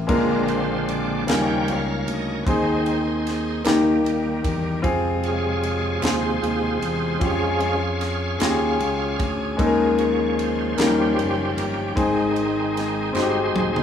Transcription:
0.07 fingered electric bass A#1, grand piano A#2 G#3 A#3 D4 F4 A#4, tonewheel organ D3 G#3 A#4, kick, ride
0.11 tonewheel organ C4 D4 F4
0.48 tonewheel organ C5, ride
0.89 tonewheel organ D5, ride
1.27 fingered electric bass D#2, grand piano C#3 G3 A#3 C#4 D#4 A#4, tonewheel organ F3 G3 A#4 G5, snare, clap, ride
1.31 tonewheel organ C#4 C#5
1.66 fingered electric bass C#2, tonewheel organ F5, ride
2.07 fingered electric bass D2, ride
2.11 tonewheel organ D#5
2.43 fingered electric bass D#2, grand piano C4, tonewheel organ B4, kick
2.47 grand piano D#3 D#4 G#4, tonewheel organ D#3 G#3 C4 D#4 G#4 C5, ride
2.86 ride
3.27 snare, ride
3.64 fingered electric bass D#2, grand piano D#3 A#3 D#4 G4, tonewheel organ D#3 G3 A#3, snare, clap, ride
4.04 fingered electric bass D#2, ride
4.44 fingered electric bass E2, kick, ride
4.82 fingered electric bass F2, tonewheel organ C3 G#3, grand piano C4 F4 G#4, kick, ride
5.23 tonewheel organ F4 G#4 C#5, ride
5.63 ride
6.01 fingered electric bass D#2, grand piano C4 F4 G#4, tonewheel organ G#4 C5, snare, clap, ride
6.06 tonewheel organ F4
6.42 fingered electric bass D#2, ride
6.82 fingered electric bass E2, ride
7.19 fingered electric bass F2, grand piano C#4 F4 G4, kick, ride
7.25 tonewheel organ F3 G#3 C#4 G#4 C#5 F5, grand piano G#4
7.60 ride
8.01 snare, ride
8.39 fingered electric bass D#2, grand piano C#4 F4 G4, snare, clap, ride
8.48 grand piano G#4
8.79 fingered electric bass C#2, ride
9.18 fingered electric bass D2, tonewheel organ C#4 G#4, kick, ride
9.57 fingered electric bass D#2, grand piano D#3 G#3 A#3 C#4 D#4 A4, tonewheel organ F3, kick, ride
9.61 tonewheel organ G#3 C#4
9.66 grand piano A#4
9.98 tonewheel organ C#5, ride
10.39 tonewheel organ C5, ride
10.77 fingered electric bass D#2, grand piano D#3 F#3 A#3 C#4 D#4 A#4, tonewheel organ F3 G3 C#4 G4 C5, snare, clap, ride
10.84 grand piano G3
11.17 fingered electric bass F#1, ride
11.49 tonewheel organ A4
11.57 fingered electric bass G1, tonewheel organ A#4, ride
11.95 fingered electric bass G#1, grand piano G#2 C4 D#4 G#4, tonewheel organ D#3 G#3 C4 D#4 G#4, kick, ride
12.36 ride
12.77 snare, ride
13.13 fingered electric bass G1, tonewheel organ G#3 D#4 C5, grand piano C4 D#4 F#4, clap
13.17 snare
13.22 grand piano G4
13.55 fingered electric bass D#1, high tom
13.76 mid tom

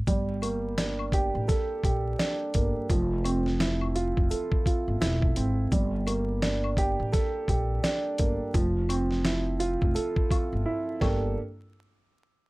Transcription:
0.07 upright bass G1, grand piano G3, kick, closed hi-hat, shaker
0.42 grand piano A#3, closed hi-hat, high woodblock, shaker
0.78 grand piano D4, snare, closed hi-hat, shaker
0.99 high woodblock
1.12 grand piano G4, kick, closed hi-hat, shaker
1.35 upright bass A1
1.48 grand piano A4, kick, snare, closed hi-hat, shaker
1.84 upright bass A#1, grand piano G4, kick, closed hi-hat, shaker
2.19 grand piano D4, snare, closed hi-hat, shaker
2.54 upright bass G1, grand piano A#3, kick, closed hi-hat, shaker
2.89 upright bass F1, grand piano F3, kick, closed hi-hat, shaker
3.24 grand piano C4, closed hi-hat, high woodblock, shaker
3.46 snare
3.60 grand piano E4, snare, closed hi-hat, shaker
3.81 high woodblock
3.95 grand piano F4, closed hi-hat, shaker
4.17 upright bass F1, kick
4.30 grand piano A4, closed hi-hat, shaker
4.52 kick
4.66 grand piano F4, kick, closed hi-hat, shaker
4.88 upright bass G1
5.01 upright bass E1, grand piano E4, snare, closed hi-hat, shaker
5.22 kick
5.36 upright bass G#1, grand piano C4, closed hi-hat, shaker
5.71 upright bass G1, grand piano G3, kick, closed hi-hat, shaker
6.07 grand piano A#3, closed hi-hat, high woodblock, shaker
6.42 grand piano D4, snare, closed hi-hat, shaker
6.64 high woodblock
6.77 grand piano G4, kick, closed hi-hat, shaker
7.00 upright bass A1
7.12 grand piano A4, kick, snare, closed hi-hat, shaker
7.48 upright bass A#1, grand piano G4, kick, closed hi-hat, shaker
7.84 grand piano D4, snare, closed hi-hat, shaker
8.18 upright bass G1, grand piano A#3, kick, closed hi-hat, shaker
8.54 upright bass F1, grand piano F3, kick, closed hi-hat, shaker
8.89 grand piano C4, closed hi-hat, high woodblock, shaker
9.11 snare
9.25 grand piano E4, snare, closed hi-hat, shaker
9.60 grand piano F4, closed hi-hat, shaker
9.82 upright bass F1, kick
9.95 grand piano A4, closed hi-hat, shaker
10.16 kick
10.31 grand piano F4, kick, closed hi-hat, high woodblock, shaker
10.53 upright bass G1
10.66 grand piano E4
11.01 upright bass G1, grand piano A#3 D4 G4 A4, kick, snare, high woodblock

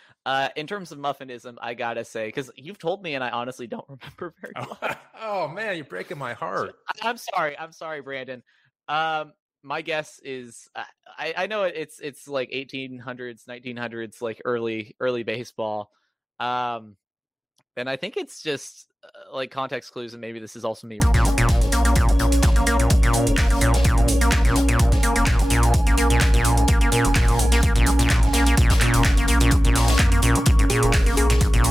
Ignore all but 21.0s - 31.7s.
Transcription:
Already playing: ambient pad C#4 A#4 C#5
21.01 sub bass A#1, acid bass A#3, kick, closed hi-hat
21.14 acid bass A#2, kick, snare, closed hi-hat
21.25 acid bass A#3, closed hi-hat
21.38 sub bass F1, acid bass A#2, closed hi-hat
21.49 kick, snare, closed hi-hat
21.61 acid bass G#2, closed hi-hat
21.72 sub bass A#1, acid bass A#3, closed hi-hat
21.85 acid bass A#3, closed hi-hat
21.96 acid bass A#2, kick, closed hi-hat
22.09 sub bass A#1, acid bass A#3, closed hi-hat
22.19 acid bass A#2, closed hi-hat
22.32 closed hi-hat
22.43 sub bass A#1, acid bass A#2, kick, snare, closed hi-hat
22.56 acid bass A#3, closed hi-hat
22.66 sub bass A#1, acid bass A#3, closed hi-hat
22.79 acid bass A#2, closed hi-hat
22.90 sub bass A#1, acid bass A#3, kick, closed hi-hat
23.03 acid bass A#2, closed hi-hat
23.13 closed hi-hat, open hi-hat
23.27 sub bass F1, acid bass G#2, closed hi-hat
23.37 acid bass A#3, kick, snare, clap, closed hi-hat, open hi-hat
23.50 acid bass A#3, closed hi-hat
23.61 sub bass A#1, acid bass A#2, closed hi-hat, open hi-hat
23.74 acid bass A#3, snare, closed hi-hat
23.84 acid bass A#2, kick, closed hi-hat
23.92 ambient pad G#5
23.98 sub bass A#1, closed hi-hat
24.08 acid bass G#2, closed hi-hat, open hi-hat
24.21 acid bass A#3, closed hi-hat
24.32 sub bass A#1, acid bass A#3, kick, snare, clap, closed hi-hat
24.45 acid bass A#2, snare, closed hi-hat
24.56 sub bass A#1, acid bass A#3, closed hi-hat, open hi-hat
24.68 acid bass A#2, closed hi-hat
24.79 sub bass A#1, kick, closed hi-hat
24.91 acid bass G#2, kick, snare, closed hi-hat
25.03 acid bass A#3, closed hi-hat, open hi-hat
25.16 sub bass F1, acid bass A#3, closed hi-hat
25.26 acid bass A#2, kick, snare, clap, closed hi-hat
25.39 acid bass A#3, closed hi-hat
25.50 sub bass A#1, acid bass A#2, closed hi-hat, open hi-hat
25.63 closed hi-hat
25.74 acid bass G#2, kick, closed hi-hat
25.87 sub bass A#1, acid bass A#3, closed hi-hat
25.98 acid bass A#3, closed hi-hat, open hi-hat
26.10 acid bass A#2, closed hi-hat
26.21 sub bass A#1, acid bass A#3, kick, snare, clap, closed hi-hat
26.34 acid bass A#2, closed hi-hat
26.44 sub bass A#1, closed hi-hat, open hi-hat
26.57 acid bass G#2, closed hi-hat
26.68 sub bass A#1, acid bass A#3, kick, closed hi-hat
26.81 acid bass A#3, closed hi-hat
26.92 acid bass A#2, closed hi-hat, open hi-hat
27.05 sub bass F1, acid bass A#3, closed hi-hat
27.15 acid bass A#2, kick, snare, clap, closed hi-hat, open hi-hat
27.28 closed hi-hat
27.39 sub bass A#1, acid bass G#2, closed hi-hat, open hi-hat
27.52 acid bass A#3, snare, closed hi-hat
27.63 acid bass A#3, kick, closed hi-hat
27.70 ambient pad C#6
27.76 sub bass A#1, acid bass A#2, closed hi-hat
27.86 acid bass A#3, closed hi-hat, open hi-hat
27.99 acid bass A#2, closed hi-hat
28.10 sub bass A#1, kick, snare, clap, closed hi-hat
28.23 acid bass G#2, snare, closed hi-hat
28.33 sub bass A#1, acid bass A#3, snare, closed hi-hat, open hi-hat
28.46 acid bass A#3, closed hi-hat
28.57 sub bass A#1, acid bass A#2, kick, closed hi-hat
28.70 acid bass A#3, kick, snare, closed hi-hat
28.81 acid bass A#2, clap, closed hi-hat, open hi-hat
28.94 sub bass F1, closed hi-hat
29.04 acid bass G#2, kick, snare, clap, closed hi-hat
29.17 acid bass A#3, closed hi-hat
29.28 sub bass A#1, acid bass A#3, closed hi-hat, open hi-hat
29.40 acid bass A#2, closed hi-hat
29.51 acid bass A#3, kick, closed hi-hat
29.65 sub bass A#1, acid bass A#2, closed hi-hat
29.76 snare, open hi-hat
29.88 acid bass G#2, snare, closed hi-hat, open hi-hat
29.99 sub bass F2, acid bass A#3, kick, clap, closed hi-hat
30.12 acid bass A#3, closed hi-hat
30.22 sub bass A#1, acid bass A#2, closed hi-hat, open hi-hat
30.35 acid bass A#3, closed hi-hat
30.46 sub bass A#1, acid bass A#2, kick, closed hi-hat
30.59 acid bass G#2, closed hi-hat
30.70 acid bass A#2, synth pluck G#4, closed hi-hat, open hi-hat
30.83 sub bass F1, closed hi-hat
30.93 acid bass G#2, kick, snare, clap, closed hi-hat, open hi-hat
31.06 acid bass A#3, closed hi-hat
31.17 sub bass A#1, acid bass A#3, synth pluck G#4, closed hi-hat, open hi-hat
31.30 acid bass A#2, snare, closed hi-hat
31.41 acid bass G#2, kick, closed hi-hat
31.48 ambient pad G#5
31.54 sub bass A#1, acid bass A#2, closed hi-hat
31.64 closed hi-hat, open hi-hat

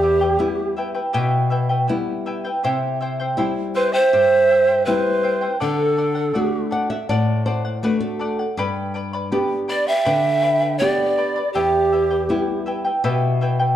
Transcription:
Already playing: nylon-string guitar E2, quena G4, pan flute G4
0.02 charango E4 B4 E5 G5
0.21 charango E4 B4 G5
0.39 nylon-string guitar G3 B3 E4, charango E4 B4 E5 G5
0.77 charango E4 B4 E5 G5
0.95 charango E4 B4 G5
1.13 nylon-string guitar B2, charango E4 G4 B4 E5 G5
1.50 charango E4 B4 E5 G5
1.69 charango E4 B4 G5
1.87 nylon-string guitar G3 B3 E4, charango E4 B4 E5 G5
2.26 charango E4 B4 E5 G5
2.45 charango E4 B4 G5
2.63 nylon-string guitar C3, charango E4 G4 C5 E5 G5
3.01 charango E4 C5 E5 G5
3.20 charango E4 C5 G5
3.37 nylon-string guitar G3 C4 E4, charango E4 C5 E5 G5
3.74 charango E4 C5 E5 G5, pan flute B4, quena C5
3.92 charango E4 C5 G5, pan flute C5, quena E5
4.13 nylon-string guitar G2, charango E4 G4 C5 E5 G5
4.49 charango E4 C5 E5 G5
4.68 charango E4 C5 G5
4.85 nylon-string guitar G3 C4 E4, charango E4 E5 G5, pan flute B4, quena C5
5.23 charango E4 C5 E5 G5
5.41 charango E4 C5 G5
5.60 nylon-string guitar D3, charango A4 D5 F#5, pan flute A4, quena A4
5.97 charango A4 D5 F#5
6.15 charango D5 F#5
6.33 nylon-string guitar A3 D4 F#4, charango A4 D5 F#5
6.71 charango A4 D5 F#5, nylon-string guitar F#5
6.90 charango D5 F#5, nylon-string guitar E5
7.09 nylon-string guitar A2 D5, charango A4 D5 F#5
7.46 charango A4 D5 F#5, nylon-string guitar C5
7.65 charango D5 F#5
7.83 nylon-string guitar A3 D4 F#4 B4, charango A4 D5 F#5
8.00 nylon-string guitar A4
8.19 charango A4 D5 F#5
8.39 charango D5 F#5
8.57 nylon-string guitar G2, charango G4 B4 D5 G5 B5
8.94 charango B4 D5 G5 B5
9.13 charango B4 D5 B5
9.32 nylon-string guitar B3 D4 G4, charango B4 D5 G5 B5
9.68 charango B4 D5 G5 B5, pan flute D5, quena D5
9.87 charango B4 D5 B5, pan flute E5, quena G5
10.05 nylon-string guitar D3, charango G4 B4 D5 G5 B5
10.42 charango B4 D5 G5 B5
10.61 charango B4 D5 B5
10.78 nylon-string guitar B3 D4 G4, charango B4 D5 G5 B5, pan flute D5, quena D5
11.18 charango B4 D5 G5 B5
11.36 charango B4 D5 B5
11.53 nylon-string guitar E2, charango E4 G4 B4 E5 G5, pan flute G4, quena G4
11.92 charango E4 B4 E5 G5
12.11 charango E4 B4 G5
12.29 nylon-string guitar G3 B3 E4, charango E4 B4 E5 G5
12.66 charango E4 B4 E5 G5
12.85 charango E4 B4 G5
13.04 nylon-string guitar B2, charango E4 G4 B4 E5 G5
13.41 charango E4 B4 E5 G5
13.59 charango E4 B4 G5

